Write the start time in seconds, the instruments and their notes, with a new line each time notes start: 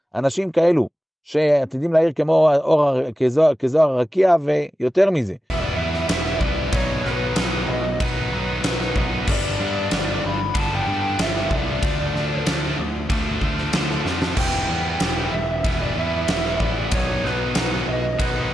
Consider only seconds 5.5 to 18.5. Already playing: picked electric bass E1, distorted electric guitar E3 G3 B3
5.59 distorted electric guitar B3 E4, lead electric guitar D5
5.63 distorted electric guitar G3
5.75 picked electric bass E2, distorted electric guitar E3 G3 B3, lead electric guitar E5
5.80 distorted electric guitar E4
5.94 snare
6.07 picked electric bass E1, distorted electric guitar E3 G3 B3, lead electric guitar E5, snare, ride bell
6.11 distorted electric guitar E4
6.24 distorted electric guitar G3 B3 E4, snare
6.39 picked electric bass C2, distorted electric guitar E3 G3 B3, lead electric guitar D5, kick
6.43 distorted electric guitar E4
6.56 distorted electric guitar G3 B3 E4
6.72 picked electric bass B1, distorted electric guitar B2 D#3 F#3 B3 D#4, lead electric guitar C#5, kick, ride bell
7.04 picked electric bass B1, distorted electric guitar D#3 F#3 B3 D#4, lead electric guitar B4, snare
7.36 picked electric bass B1, distorted electric guitar B2 D#3 F#3 B3 D#4, snare, ride bell
7.53 distorted electric guitar F#3 B3 D#4
7.67 picked electric bass B1, lead electric guitar D#5, muted distorted electric guitar stroke
8.00 picked electric bass B1, distorted electric guitar D#3 F#3 B3 D#4, lead electric guitar B4, kick, ride bell
8.16 distorted electric guitar F#3 B3 D#4
8.32 picked electric bass B1, distorted electric guitar D#3 F#3 B3 D#4
8.64 picked electric bass B1, distorted electric guitar B2 D#3 F#3 B3 D#4, snare, ride bell
8.80 distorted electric guitar F#3 B3 D#4, snare
8.95 picked electric bass B1, distorted electric guitar D#3 F#3 B3 D#4, kick
9.10 distorted electric guitar F#3 B3 D#4
9.26 picked electric bass G1, distorted electric guitar G2 D3 G3 B3 D4, lead electric guitar D5, kick, crash
9.58 picked electric bass G2, distorted electric guitar D3 G3 B3 D4
9.90 picked electric bass G1, distorted electric guitar G2 D3 G3 B3 D4, snare, ride bell
10.06 distorted electric guitar G3 B3 D4
10.23 picked electric bass G1, lead electric guitar B5, muted distorted electric guitar stroke
10.54 picked electric bass G1, distorted electric guitar D3 G3 B3 D4, lead electric guitar A5, kick, ride bell
10.70 distorted electric guitar G3 B3 D4, lead electric guitar G5
10.86 picked electric bass G2, distorted electric guitar D3 G3 B3 D4
11.18 picked electric bass G1, distorted electric guitar G2 D3 G3 B3 D4, lead electric guitar E5, snare, ride bell
11.34 distorted electric guitar G3 B3 D4, snare
11.50 picked electric bass C2, distorted electric guitar D3 G3 B3 D4, lead electric guitar D5, kick
11.65 distorted electric guitar G3 B3 D4
11.81 picked electric bass D2, distorted electric guitar D3 F3 A3 D4, kick, ride bell
12.14 picked electric bass D2, distorted electric guitar D3 F3 A3 D4, snare
12.45 picked electric bass D2, distorted electric guitar D3 F3 A3 D4, snare, ride bell
12.62 distorted electric guitar F3 A3 D4
12.78 picked electric bass D2, muted distorted electric guitar stroke
13.10 picked electric bass D2, distorted electric guitar D3 F3 A3 D4, kick, ride bell
13.26 distorted electric guitar F3 A3 D4
13.41 picked electric bass D2, distorted electric guitar D3 F3 A3 D4, kick
13.58 snare
13.73 picked electric bass D2, distorted electric guitar D3 F3 A3, snare, ride bell
13.77 distorted electric guitar D4
13.90 distorted electric guitar F3 A3 D4, snare
14.05 picked electric bass F2, distorted electric guitar D3 F3 A3, snare
14.09 distorted electric guitar D4
14.22 distorted electric guitar F3 A3 D4, snare
14.37 picked electric bass E1, distorted electric guitar E3 G3 B3 E4, lead electric guitar G5, kick, crash
14.69 picked electric bass E2, distorted electric guitar E3 G3 B3 E4
15.00 picked electric bass E1, distorted electric guitar E3 G3 B3, snare, ride bell
15.04 distorted electric guitar E4
15.17 distorted electric guitar G3 B3 E4
15.33 picked electric bass E1, lead electric guitar E5, muted distorted electric guitar stroke
15.64 picked electric bass E1, distorted electric guitar E3 G3 B3, lead electric guitar E5, kick, ride bell
15.68 distorted electric guitar E4
15.80 distorted electric guitar G3 B3 E4, lead electric guitar D5
15.97 picked electric bass E2, distorted electric guitar E3 G3 B3 E4, lead electric guitar E5
16.28 picked electric bass E1, distorted electric guitar E3 G3 B3 E4, lead electric guitar E5, snare, ride bell
16.44 distorted electric guitar G3 B3 E4, snare
16.59 picked electric bass A1, distorted electric guitar E3 G3 B3, lead electric guitar D5, kick
16.63 distorted electric guitar E4
16.76 distorted electric guitar G3 B3 E4
16.91 picked electric bass B1, distorted electric guitar B2 D#3 F#3 B3 D#4, lead electric guitar C#5, kick, ride bell
17.24 picked electric bass B1, distorted electric guitar D#3 F#3 B3 D#4, lead electric guitar B4, snare
17.55 picked electric bass B1, distorted electric guitar B2 D#3 F#3 B3 D#4, snare, ride bell
17.70 distorted electric guitar F#3 B3 D#4
17.87 picked electric bass B1, lead electric guitar D#5, muted distorted electric guitar stroke
18.19 picked electric bass B1, distorted electric guitar D#3 F#3 B3 D#4, lead electric guitar B4, kick, ride bell
18.35 distorted electric guitar F#3 B3 D#4